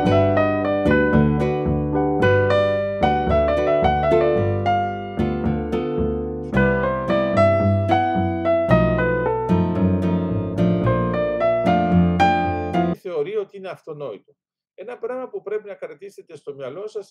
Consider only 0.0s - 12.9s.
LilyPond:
<<
  \new Staff \with { instrumentName = "Grand piano" } { \time 4/4 \key g \major \tempo 4 = 111 e''8 ees''8 d''8 b'4 r4. | b'8 d''4 fis''8 \tuplet 3/2 { e''8 d''8 e''8 fis''8 e''8 d''8~ } | d''8 f''2 r4. | b'8 c''8 d''8 e''4 fis''4 e''8 |
dis''8 b'8 a'4 r2 | c''8 d''8 e''8 f''4 g''4 f''8 | }
  \new Staff \with { instrumentName = "Tine electric piano" } { \time 4/4 \key g \major <d' b' fis''>2.~ <d' b' fis''>8 <d' g' b' fis''>8 | r1 | r1 | r1 |
r1 | r1 | }
  \new Staff \with { instrumentName = "Nylon-string guitar" } { \time 4/4 \key g \major << { <d' fis' b'>4 r8 <d' fis' b'>4 <d' fis' b'>4. | <d' fis' b'>4 r8 <d' fis' b'>4 <d' fis' b'>4 <b f' a'>8~ | <b f' a'>4. <b f' a'>4 <b f' a'>4. | <g b e'>4 <g b e'>4. <b e'>4. |
<eis a dis'>4 r8 <eis a dis'>4 <eis a dis'>4 <eis a d'>8~ | <eis a d'>4 r8 <f a d'>4 <f a d'>4 <f b e'>8 | } \\ { g2 d2 | g2 d2 | g2 d2 | c2 r2 |
b,2 fis,2 | bes,2 f,2 | } >> }
  \new Staff \with { instrumentName = "Double bass" } { \clef bass \time 4/4 \key g \major g,,4. d,8 d,8 r8 d,4 | g,,4. d,8 d,8 r8 d,4 | g,,4. d,8 d,8 r8 d,4 | c,4. g,8 g,8 r8 fis,4 |
b,,4. fis,8 fis,8 r8 aes,,8 a,,8 | bes,,4. f,8 f,8 r8 f,4 | }
>>